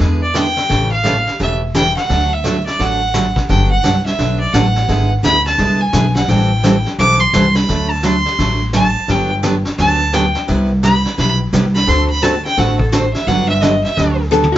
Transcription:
0.00 upright bass E2, steel-string acoustic guitar D3 G#3 B3 E4 G#4, brush sweep
0.23 fiddle D5
0.34 steel-string acoustic guitar D3 G#3 B3 E4 G#4, fiddle G5, snare, hi-hat pedal
0.57 snare
0.69 upright bass A1, steel-string acoustic guitar C#3 E3 A3 C#4 G4, brush sweep, snare
0.92 fiddle F5
1.03 steel-string acoustic guitar C#3 E3 A3 C#4 G4, snare, hi-hat pedal
1.27 snare
1.39 upright bass E1, steel-string acoustic guitar C#3 E3 A3 C#4 G4, fiddle E5, brush sweep, snare
1.74 steel-string acoustic guitar C#3 E3 A3 C#4 G4, fiddle G5, snare, hi-hat pedal
1.97 fiddle F#5, snare
2.09 upright bass D2, steel-string acoustic guitar D3 F#3 A3 D4 F#4, brush sweep, snare
2.33 fiddle E5
2.44 steel-string acoustic guitar D3 F#3 A3 D4 F#4, snare, hi-hat pedal
2.66 fiddle D5, snare
2.79 upright bass A1, steel-string acoustic guitar D3 F#3 A3 D4 F#4, fiddle F#5, brush sweep, snare
3.14 steel-string acoustic guitar D3 F#3 A3 D4 F#4, snare, hi-hat pedal
3.36 kick, snare
3.49 upright bass G1, steel-string acoustic guitar D3 F#3 B3 D4 G4, fiddle G5, brush sweep, snare
3.71 fiddle F#5
3.83 upright bass C2, steel-string acoustic guitar D3 F#3 B3 D4 G4, snare, hi-hat pedal
4.06 fiddle E5, snare
4.18 upright bass B1, steel-string acoustic guitar D3 F#3 B3 D4 G4, brush sweep, snare
4.40 fiddle D5
4.53 upright bass A1, steel-string acoustic guitar D3 F#3 B3 D4 G4, fiddle F#5, snare, hi-hat pedal
4.76 snare
4.88 upright bass G#1, steel-string acoustic guitar D3 G#3 B3 E4 G#4, brush sweep, snare
5.23 upright bass D2, steel-string acoustic guitar D3 G#3 B3 E4 G#4, fiddle B5, snare, hi-hat pedal
5.46 fiddle A5, snare
5.58 upright bass C2, steel-string acoustic guitar D3 G#3 B3 E4 G#4, brush sweep, snare
5.81 fiddle G#5
5.93 upright bass B1, steel-string acoustic guitar D3 G#3 B3 E4 G#4, snare, hi-hat pedal
6.15 fiddle F#5, snare
6.28 upright bass A1, steel-string acoustic guitar E3 G3 C4 E4 A4, fiddle G5, brush sweep, snare
6.63 steel-string acoustic guitar E3 G3 C4 E4 A4, snare, hi-hat pedal
6.86 snare
6.98 upright bass B1, steel-string acoustic guitar E3 G3 C4 E4 A4, fiddle D6, brush sweep, snare
7.20 fiddle C6
7.33 upright bass C2, steel-string acoustic guitar E3 G3 C4 E4 A4, snare, hi-hat pedal
7.55 fiddle B5, snare
7.68 upright bass D2, steel-string acoustic guitar D3 F#3 A3 D4 F#4, brush sweep, snare
7.91 fiddle A5
8.03 steel-string acoustic guitar D3 F#3 A3 D4 F#4, fiddle C6, snare, hi-hat pedal
8.25 snare
8.38 upright bass A1, steel-string acoustic guitar D3 F#3 A3 D4 F#4, brush sweep, snare
8.73 steel-string acoustic guitar D3 F#3 A3 D4 F#4, fiddle A5, snare, hi-hat pedal
9.08 upright bass G1, steel-string acoustic guitar D3 F#3 B3 D4 G4, fiddle G5, brush sweep, snare
9.43 steel-string acoustic guitar D3 F#3 B3 D4 G4, snare, hi-hat pedal
9.65 snare
9.78 upright bass D2, steel-string acoustic guitar D3 F#3 B3 D4 G4, fiddle A5, brush sweep, snare
10.13 steel-string acoustic guitar D3 F#3 B3 D4 G4, fiddle G5, snare, hi-hat pedal
10.35 snare
10.48 upright bass C2, steel-string acoustic guitar C3 G3 B3 E4 G4, brush sweep, snare
10.83 steel-string acoustic guitar C3 G3 B3 E4 G4, fiddle B5, snare, hi-hat pedal
11.05 snare
11.17 upright bass B1, steel-string acoustic guitar C3 G3 B3 E4 G4, fiddle B5, brush sweep, snare
11.53 upright bass C2, steel-string acoustic guitar C3 G3 B3 E4 G4, snare, hi-hat pedal
11.75 fiddle B5, snare
11.87 upright bass D2, steel-string acoustic guitar D3 A3 C4 F#4 A4, fiddle C6, brush sweep, snare
12.10 fiddle B5
12.22 steel-string acoustic guitar D3 A3 C4 F#4 A4, fiddle A5, snare, hi-hat pedal
12.45 fiddle G5, snare
12.57 upright bass A1, steel-string acoustic guitar D3 A3 C4 F#4 A4, fiddle F#5, brush sweep, snare
12.79 fiddle A4, kick
12.92 steel-string acoustic guitar D3 A3 C4 F#4 A4, fiddle C5, snare, hi-hat pedal
13.14 fiddle E5, snare
13.27 upright bass G1, steel-string acoustic guitar D3 F#3 B3 D4 G4, fiddle F#5, brush sweep, snare
13.49 fiddle E5
13.62 steel-string acoustic guitar D3 F#3 B3 D4 G4, fiddle D#5, snare, hi-hat pedal
13.84 fiddle E5, snare
13.96 upright bass D2, steel-string acoustic guitar D3 F#3 B3 D4 G4, brush sweep, snare
14.31 steel-string acoustic guitar D3 F#3 B3 D4 G4, hollow-body jazz guitar A4, hi-hat pedal, high tom
14.43 high tom
14.52 hollow-body jazz guitar F#4

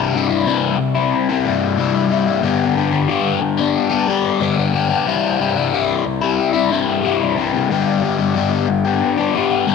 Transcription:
Already playing: overdriven electric guitar C2 G2 C3 G3 E4
0.14 overdriven electric guitar G2 C3 G3 E4
0.29 overdriven electric guitar C3 G3 E4
0.46 overdriven electric guitar C2 G2 C3 G3 E4
0.78 muted overdriven electric guitar stroke
0.95 overdriven electric guitar C3 G3 E4
1.29 overdriven electric guitar C3 G3 E4
1.45 overdriven electric guitar G2 C3 G3 E4
1.77 overdriven electric guitar C2 G2 C3 G3 E4
1.94 overdriven electric guitar C3 G3 E4
2.09 overdriven electric guitar G2 C3 G3 E4
2.27 overdriven electric guitar C3 G3 E4
2.42 overdriven electric guitar G2 D3 G3 B3 D4 G4
2.75 overdriven electric guitar G3 B3 D4 G4
2.91 overdriven electric guitar G3 B3 D4 G4
3.08 overdriven electric guitar G2 D3 G3 B3 D4 G4
3.42 muted overdriven electric guitar stroke
3.58 overdriven electric guitar G3 B3 D4 G4
3.90 overdriven electric guitar G3 B3 D4 G4
4.07 overdriven electric guitar G3 B3 D4 G4
4.40 overdriven electric guitar G2 D3 G3 B3 D4 G4
4.57 overdriven electric guitar G3 B3 D4 G4
4.73 overdriven electric guitar G3 B3 D4 G4
4.89 overdriven electric guitar G3 B3 D4 G4
5.06 overdriven electric guitar C2 G2 C3 G3 E4
5.39 overdriven electric guitar G2 C3 G3 E4
5.56 overdriven electric guitar C3 G3 E4
5.72 overdriven electric guitar C2 G2 C3 G3 E4
6.05 muted overdriven electric guitar stroke
6.22 overdriven electric guitar C3 G3 E4
6.53 overdriven electric guitar C3 G3 E4
6.70 overdriven electric guitar G2 C3 G3 E4
7.03 overdriven electric guitar C2 G2 C3 G3 E4
7.20 overdriven electric guitar C3 G3 E4
7.37 overdriven electric guitar G2 C3 G3 E4
7.53 overdriven electric guitar C3 G3 E4
7.70 overdriven electric guitar G2 D3 G3 B3 D4 G4
8.02 overdriven electric guitar G3 B3 D4 G4
8.18 overdriven electric guitar G3 B3 D4 G4
8.35 overdriven electric guitar G2 D3 G3 B3 D4 G4
8.69 muted overdriven electric guitar stroke
8.85 overdriven electric guitar G3 B3 D4 G4
9.18 overdriven electric guitar G3 B3 D4 G4
9.35 overdriven electric guitar G3 B3 D4 G4
9.67 overdriven electric guitar G2 D3 G3 B3 D4 G4

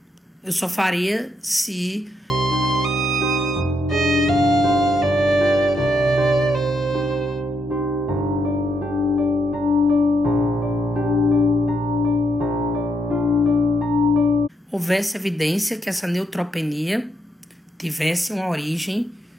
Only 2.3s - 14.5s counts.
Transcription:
Already playing: harp C2 D#4 G4 C5, violin C6
2.51 harp D#4 G4 C5
2.84 violin D#6
3.21 harp D#4 G4 C5
3.56 harp F1
3.91 harp D4 G#4 D5, violin D#5
4.27 harp G1, violin F5
4.63 harp D#4 G4 C5
5.02 harp G1, violin D5
5.40 harp F4 G4 B4
5.77 harp C2, violin D5
6.16 harp D#4 G4 C5
6.55 violin C5
6.94 harp D#4 G4 C5
7.70 harp D#4 G4 C5
8.08 harp G1 A#5
8.45 harp D5
8.81 harp D4 G4
9.18 harp D5
9.53 harp D4 A#5
9.89 harp D5
10.24 harp A#1 A#5
10.62 harp D5
10.95 harp D4 G4
11.31 harp D5
11.68 harp D4 A#5
12.04 harp D5
12.40 harp A#1 A#5
12.75 harp D5
13.10 harp D4 F4
13.46 harp D5
13.81 harp D4 A#5
14.16 harp D5

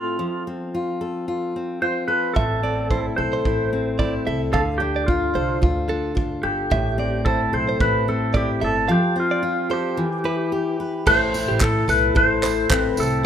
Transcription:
Already playing: steel-string acoustic guitar A2 C4 A4, electric slide guitar F4
0.19 steel-string acoustic guitar F3
0.47 steel-string acoustic guitar C4
0.75 steel-string acoustic guitar F4
1.01 steel-string acoustic guitar A4
1.28 steel-string acoustic guitar F4
1.56 steel-string acoustic guitar C4
1.82 steel-string acoustic guitar F4, electric slide guitar C5
2.08 steel-string acoustic guitar A4, electric slide guitar B4
2.34 upright bass A1, steel-string acoustic guitar A2, electric slide guitar A4, clean electric guitar E5, kick
2.63 steel-string acoustic guitar C4, clean electric guitar D5
2.91 steel-string acoustic guitar E4, clean electric guitar C5, kick
3.16 upright bass B1, steel-string acoustic guitar A4, electric slide guitar C5
3.33 clean electric guitar C5
3.45 upright bass A1, steel-string acoustic guitar E4, kick
3.73 steel-string acoustic guitar C4
3.99 steel-string acoustic guitar E4, clean electric guitar D5, kick
4.27 upright bass C2, steel-string acoustic guitar A4, clean electric guitar E5
4.53 upright bass D2, steel-string acoustic guitar D3, electric slide guitar A4, clean electric guitar F5, kick
4.78 steel-string acoustic guitar D4, electric slide guitar G4
4.96 clean electric guitar D5
5.06 electric slide guitar F4, steel-string acoustic guitar F4, kick
5.35 upright bass C2, steel-string acoustic guitar A4, clean electric guitar C5
5.62 upright bass D2, steel-string acoustic guitar F4, kick
5.89 steel-string acoustic guitar D4, clean electric guitar A4
6.15 steel-string acoustic guitar F4, kick
6.43 upright bass G1, electric slide guitar G4, steel-string acoustic guitar A4
6.71 upright bass A1, steel-string acoustic guitar A2, clean electric guitar E5, kick
6.98 steel-string acoustic guitar C4, clean electric guitar D5
7.25 steel-string acoustic guitar E4, electric slide guitar A4, clean electric guitar C5, kick
7.53 upright bass B1, steel-string acoustic guitar A4, electric slide guitar C5
7.69 clean electric guitar C5
7.80 upright bass A1, steel-string acoustic guitar E4, electric slide guitar B4, kick
8.08 steel-string acoustic guitar C4, electric slide guitar A4
8.34 steel-string acoustic guitar E4, electric slide guitar G4, clean electric guitar D5, kick
8.61 upright bass G1, steel-string acoustic guitar A4, electric slide guitar A4, clean electric guitar E5
8.88 steel-string acoustic guitar F3, electric slide guitar G4, clean electric guitar F5
9.16 steel-string acoustic guitar C4
9.20 electric slide guitar F4
9.31 clean electric guitar D5
9.43 steel-string acoustic guitar F4
9.70 electric slide guitar G4, steel-string acoustic guitar A4, clean electric guitar C5
9.97 steel-string acoustic guitar E3
10.24 steel-string acoustic guitar E4, clean electric guitar B4
10.52 steel-string acoustic guitar G4
10.80 steel-string acoustic guitar B4
11.06 upright bass A1, steel-string acoustic guitar A2 A4, clean electric guitar A4, electric slide guitar C5, kick, crash
11.34 steel-string acoustic guitar E4, tambourine
11.48 upright bass A1, clean electric guitar G4
11.60 steel-string acoustic guitar A4, electric slide guitar A4, kick, clap
11.88 upright bass B1, steel-string acoustic guitar E4, clean electric guitar A4, electric slide guitar B4, tambourine
12.15 upright bass A1, steel-string acoustic guitar A4, electric slide guitar C5, kick
12.43 steel-string acoustic guitar E4, clean electric guitar C5, clap, tambourine
12.70 upright bass A1, steel-string acoustic guitar C4, electric slide guitar B4, kick, clap
12.97 upright bass C2, steel-string acoustic guitar E4, electric slide guitar A4, tambourine

